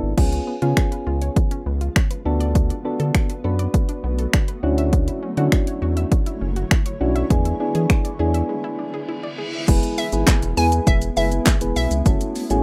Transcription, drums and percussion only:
0.18 kick loud
0.18 closed hi-hat medium
0.18 crash medium
0.33 closed hi-hat medium
0.62 closed hi-hat soft
0.77 finger snap loud
0.77 kick loud
0.77 closed hi-hat medium
0.92 closed hi-hat soft
1.22 closed hi-hat medium
1.36 kick loud
1.36 closed hi-hat medium
1.51 closed hi-hat soft
1.81 closed hi-hat soft
1.96 finger snap loud
1.96 kick loud
1.96 closed hi-hat medium
2.11 closed hi-hat medium
2.41 closed hi-hat medium
2.55 kick loud
2.55 closed hi-hat medium
2.70 closed hi-hat soft
3.00 closed hi-hat soft
3.15 finger snap loud
3.15 kick loud
3.15 closed hi-hat medium
3.30 closed hi-hat soft
3.59 closed hi-hat medium
3.74 kick loud
3.74 closed hi-hat medium
3.89 closed hi-hat medium
4.19 closed hi-hat soft
4.33 finger snap loud
4.33 kick loud
4.33 closed hi-hat medium
4.48 closed hi-hat medium
4.78 closed hi-hat soft
4.93 kick loud
4.93 closed hi-hat medium
5.08 closed hi-hat medium
5.37 closed hi-hat soft
5.52 finger snap loud
5.52 kick loud
5.52 closed hi-hat medium
5.67 closed hi-hat medium
5.97 closed hi-hat medium
6.12 kick loud
6.12 closed hi-hat medium
6.26 closed hi-hat soft
6.56 closed hi-hat soft
6.71 finger snap loud
6.71 kick loud
6.71 closed hi-hat medium
6.86 closed hi-hat medium
7.16 closed hi-hat soft
7.30 kick loud
7.30 closed hi-hat medium
7.45 closed hi-hat medium
7.75 closed hi-hat soft
7.90 finger snap loud
7.90 kick loud
7.90 closed hi-hat medium
8.05 closed hi-hat soft
8.34 closed hi-hat medium
9.68 kick loud
9.68 closed hi-hat medium
9.68 crash loud
9.68 shaker medium
9.83 closed hi-hat medium
9.83 shaker medium
9.98 open hi-hat medium
9.98 shaker medium
10.12 closed hi-hat soft
10.12 shaker medium
10.27 kick loud
10.27 snare loud
10.27 clap loud
10.27 closed hi-hat medium
10.27 shaker medium
10.43 closed hi-hat medium
10.43 shaker medium
10.57 open hi-hat medium
10.57 shaker medium
10.72 closed hi-hat medium
10.72 shaker medium
10.87 kick loud
10.87 closed hi-hat medium
10.87 shaker medium
11.02 closed hi-hat medium
11.02 shaker medium
11.17 open hi-hat medium
11.17 shaker medium
11.32 closed hi-hat soft
11.32 shaker medium
11.46 kick loud
11.46 snare loud
11.46 clap medium
11.46 clap loud
11.46 closed hi-hat medium
11.46 shaker medium
11.61 closed hi-hat medium
11.61 shaker medium
11.76 open hi-hat medium
11.76 shaker medium
11.91 closed hi-hat medium
11.91 shaker medium
12.06 kick loud
12.06 closed hi-hat medium
12.06 shaker medium
12.21 closed hi-hat medium
12.21 shaker medium
12.36 open hi-hat medium
12.36 shaker medium
12.50 closed hi-hat soft
12.50 shaker medium

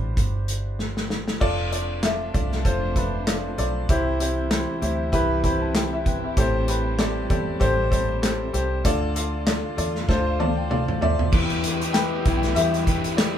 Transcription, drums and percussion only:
0.17 kick medium
0.17 closed hi-hat medium
0.48 closed hi-hat medium
0.79 snare soft
0.97 snare soft
1.10 snare medium
1.28 snare medium
1.41 kick medium
1.41 crash medium
1.73 closed hi-hat medium
2.03 snare medium
2.03 clap medium
2.03 closed hi-hat medium
2.34 kick medium
2.34 closed hi-hat medium
2.52 snare soft
2.65 kick medium
2.65 closed hi-hat medium
2.96 kick medium
2.96 closed hi-hat medium
3.27 snare medium
3.27 clap medium
3.27 closed hi-hat medium
3.58 closed hi-hat medium
3.89 kick loud
3.89 closed hi-hat medium
4.20 closed hi-hat medium
4.51 snare medium
4.51 clap medium
4.51 closed hi-hat medium
4.82 closed hi-hat medium
5.13 kick medium
5.13 closed hi-hat medium
5.44 kick medium
5.44 closed hi-hat medium
5.75 snare loud
5.75 clap medium
5.75 closed hi-hat medium
6.06 kick medium
6.06 closed hi-hat medium
6.37 kick loud
6.37 closed hi-hat medium
6.68 closed hi-hat medium
6.99 snare medium
6.99 clap medium
6.99 closed hi-hat medium
7.30 kick medium
7.30 closed hi-hat medium
7.61 kick medium
7.61 closed hi-hat medium
7.92 kick medium
7.92 closed hi-hat medium
8.23 snare medium
8.23 clap medium
8.23 closed hi-hat medium
8.54 closed hi-hat medium
8.85 kick medium
8.85 closed hi-hat loud
9.16 closed hi-hat medium
9.47 snare medium
9.47 clap medium
9.47 closed hi-hat medium
9.78 closed hi-hat medium
9.95 snare soft
10.09 kick medium
10.09 snare soft
10.40 high tom medium
10.71 mid tom medium
10.88 mid tom medium
11.02 floor tom medium
11.19 floor tom medium
11.33 kick loud
11.33 crash loud
11.50 closed hi-hat soft
11.64 closed hi-hat medium
11.82 closed hi-hat soft
11.94 snare medium
11.94 clap medium
11.94 closed hi-hat medium
12.26 kick medium
12.26 closed hi-hat medium
12.43 snare soft
12.43 closed hi-hat soft
12.56 closed hi-hat medium
12.74 closed hi-hat soft
12.87 kick medium
12.87 closed hi-hat medium
13.04 closed hi-hat soft
13.18 snare loud
13.18 clap medium
13.18 closed hi-hat medium

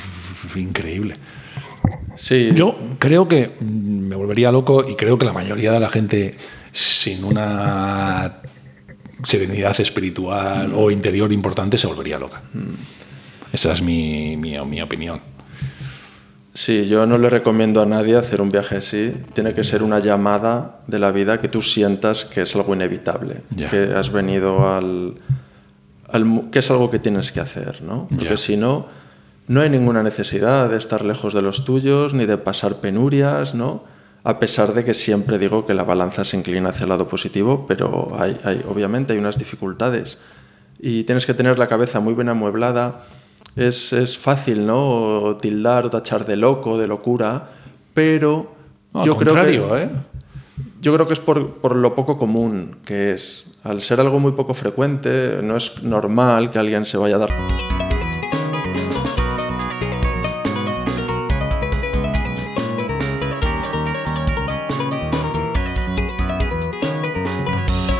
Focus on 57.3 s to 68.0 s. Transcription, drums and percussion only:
57.49 kick medium
57.49 closed hi-hat medium
57.70 kick medium
57.70 closed hi-hat soft
57.91 kick loud
57.91 closed hi-hat medium
58.13 closed hi-hat medium
58.33 snare medium
58.33 closed hi-hat medium
58.53 closed hi-hat soft
58.76 snare medium
58.90 snare medium
59.05 snare medium
59.18 kick medium
59.18 closed hi-hat medium
59.18 splash medium
59.39 closed hi-hat medium
59.60 closed hi-hat medium
59.82 closed hi-hat medium
60.03 kick loud
60.03 closed hi-hat medium
60.24 snare soft
60.24 closed hi-hat soft
60.45 snare loud
60.45 closed hi-hat medium
60.66 closed hi-hat soft
60.87 snare loud
60.87 closed hi-hat medium
61.08 closed hi-hat medium
61.30 kick loud
61.30 closed hi-hat medium
61.51 kick medium
61.51 closed hi-hat medium
61.72 kick medium
61.72 snare soft
61.72 closed hi-hat medium
61.94 kick medium
61.94 closed hi-hat medium
62.15 kick loud
62.15 closed hi-hat medium
62.36 snare soft
62.36 closed hi-hat medium
62.58 snare medium
62.58 closed hi-hat medium
62.79 closed hi-hat medium
63.00 snare medium
63.00 closed hi-hat medium
63.22 closed hi-hat medium
63.43 kick loud
63.43 closed hi-hat medium
63.65 closed hi-hat medium
63.85 closed hi-hat medium
64.06 closed hi-hat soft
64.27 kick loud
64.27 closed hi-hat medium
64.49 closed hi-hat medium
64.69 snare medium
64.69 closed hi-hat medium
64.91 closed hi-hat soft
65.13 snare loud
65.13 closed hi-hat medium
65.34 closed hi-hat medium
65.54 kick medium
65.54 closed hi-hat medium
65.76 kick medium
65.76 closed hi-hat medium
65.97 kick medium
65.97 closed hi-hat medium
66.18 kick medium
66.18 closed hi-hat soft
66.40 kick loud
66.40 closed hi-hat medium
66.62 closed hi-hat medium
66.82 snare loud
66.82 closed hi-hat medium
67.04 closed hi-hat medium
67.25 snare medium
67.39 mid tom medium
67.53 floor tom medium
67.68 kick loud
67.68 crash loud
67.89 kick medium
67.89 snare soft
67.89 closed hi-hat medium

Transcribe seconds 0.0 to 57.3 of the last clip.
increíble. Sí, Yo creo que mm, me volvería loco y creo que la mayoría de la gente sin una serenidad espiritual o interior importante se volvería loca. Esa es mi, mi, mi opinión. Sí, yo no le recomiendo a nadie hacer un viaje así. Tiene que ser una llamada de la vida que tú sientas que es algo inevitable, que has venido al, que es algo que tienes que hacer, ¿no? Porque si no, no hay ninguna necesidad de estar lejos de los tuyos ni de pasar penurias, ¿no? A pesar de que siempre digo que la balanza se inclina hacia el lado positivo, pero hay, hay- obviamente hay unas dificultades y tienes que tener la cabeza muy bien amueblada. Es, es fácil, ¿no? O tildar o tachar de loco, de locura, pero No, yo creo que ¿eh? yo creo que es por, por lo poco común que es. Al ser algo muy poco frecuente, no es normal que alguien se vaya a dar